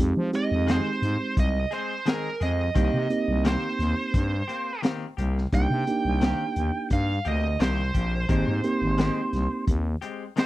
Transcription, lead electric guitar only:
0.36 D#5
0.71 C5
1.40 D#5
1.74 C5
2.08 A#4
2.43 D#5
3.47 C5
5.55 G5
6.93 F5
7.28 D#5
7.61 C5
10.39 C5

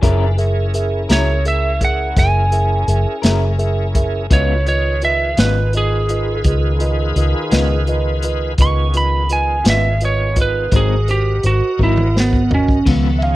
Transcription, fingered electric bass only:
0.03 F#1
1.10 C#2
2.16 F#1
2.88 F#1
3.24 F#1
4.31 C#2
5.38 G#1
6.44 C#2
7.16 C#2
7.52 C#2
8.58 C#2
9.65 G#1
10.72 G#1
11.44 G#1
11.79 G#1
12.86 C#2

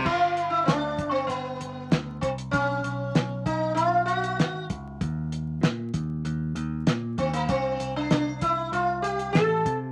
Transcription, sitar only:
0.05 F4
0.50 E4
0.65 D4
1.11 C4
1.27 B3
2.21 C4
2.51 C#4
3.46 D#4
3.75 F4
4.06 F#4
7.18 C4
7.33 A#3
7.50 C4
7.96 D4
8.11 D4
8.42 E4
8.73 F4
9.02 G4
9.33 A4

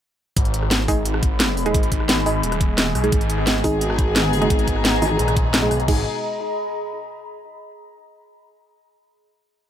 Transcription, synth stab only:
0.88 G#3 D#4 G#4
1.66 G#3 D#4 G#4
2.26 G#3 D#4 G#4
3.04 G#3 D#4 G#4
3.64 G#3 D#4 G#4
4.42 G#3 D#4 G#4
5.02 G#3 D#4 G#4
5.62 G#3 D#4 G#4
5.88 G#3 D#4 G#4

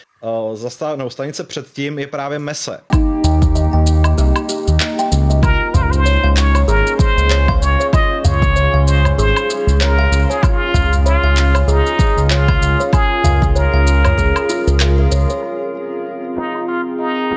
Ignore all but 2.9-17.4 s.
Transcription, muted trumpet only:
5.43 A#4
5.74 C5
5.83 A#4
5.91 C5
6.37 C#5
6.68 A#4
6.99 C5
7.62 C#5
7.93 D#5
8.24 C#5
8.87 C5
9.18 C5
9.81 A#4
10.30 G#4
10.43 F4
11.05 F4
11.68 D#4
12.31 F4
12.93 G#4
13.56 A#4
16.37 D#4
16.68 F4
16.99 D#4

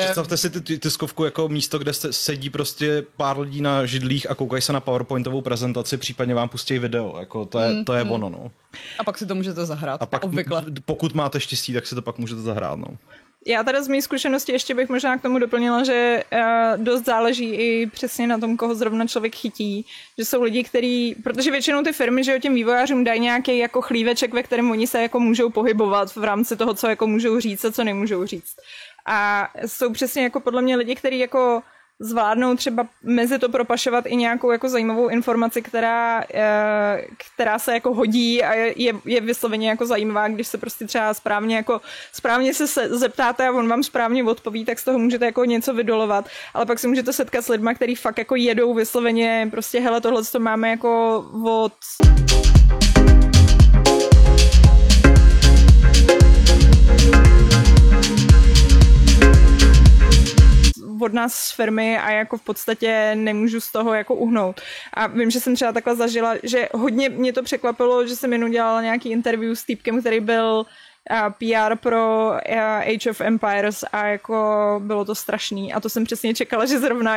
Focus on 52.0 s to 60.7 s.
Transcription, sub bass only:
52.03 F1
52.43 F1
52.96 F1
53.34 F2
53.48 F1
54.12 A#1
54.52 A#1
55.04 A#1
55.42 A#1
56.20 A#1
56.61 A#1
57.13 A#1
57.51 A#2
57.65 A#1
58.29 A#1
58.69 A#1
59.22 A#1
59.60 A#1
60.38 A#1

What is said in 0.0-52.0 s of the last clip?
Představte si ty, ty tiskovku jako místo, kde se, sedí prostě pár lidí na židlích a koukají se na PowerPointovou prezentaci, případně vám pustí video, jako to je, mm, to je mm. ono, no. A pak si to můžete zahrát, a pak, obvykle. Pokud máte štěstí, tak si to pak můžete zahrát, no. Já teda z mé zkušenosti ještě bych možná k tomu doplnila, že uh, dost záleží i přesně na tom, koho zrovna člověk chytí. Že jsou lidi, kteří, protože většinou ty firmy, že o těm vývojářům dají nějaký jako chlíveček, ve kterém oni se jako můžou pohybovat v rámci toho, co jako můžou říct a co nemůžou říct. A jsou přesně jako podle mě lidi, kteří jako zvládnou třeba mezi to propašovat i nějakou jako zajímavou informaci, která, eh, která se jako hodí a je, je vysloveně jako zajímavá, když se prostě třeba správně jako správně se zeptáte a on vám správně odpoví, tak z toho můžete jako něco vydolovat, ale pak se můžete setkat s lidmi, kteří fakt jako jedou vysloveně prostě hele, tohle to máme jako od,